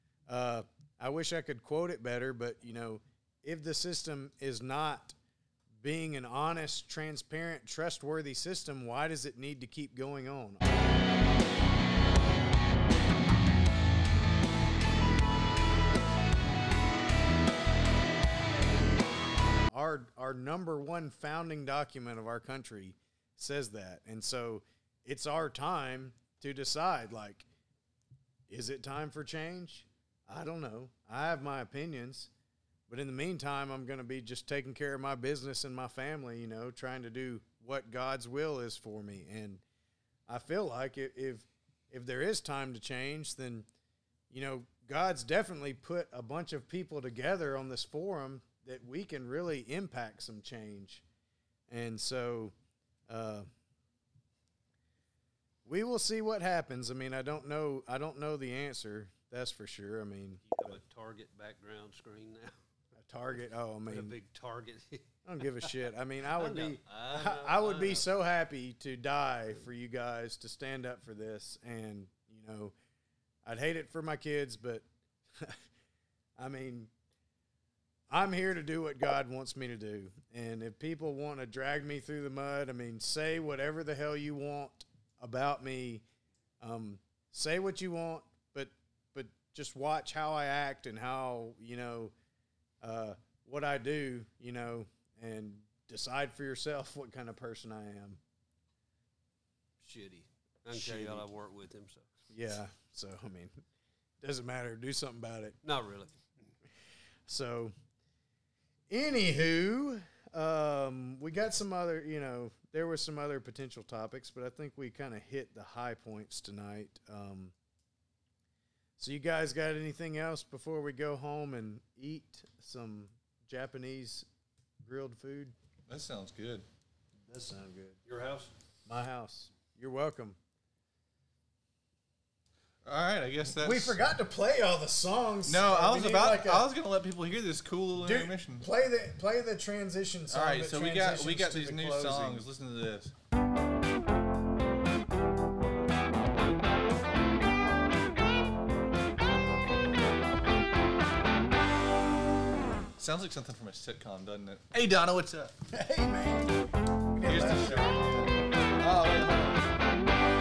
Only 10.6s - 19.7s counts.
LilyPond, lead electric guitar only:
\new Staff \with { instrumentName = "Lead electric guitar" } { \time 4/4 \key a \lydian \tempo 4 = 79 <b b'>4 r2. | r4. a'16 b'4 b'8 fis'8 fis'16~ | fis'8 e'2 r8 cis''8 b'8 | }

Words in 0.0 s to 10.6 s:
uh, I wish I could quote it better, but you know, if the system is not being an honest, transparent, trustworthy system, why does it need to keep going on?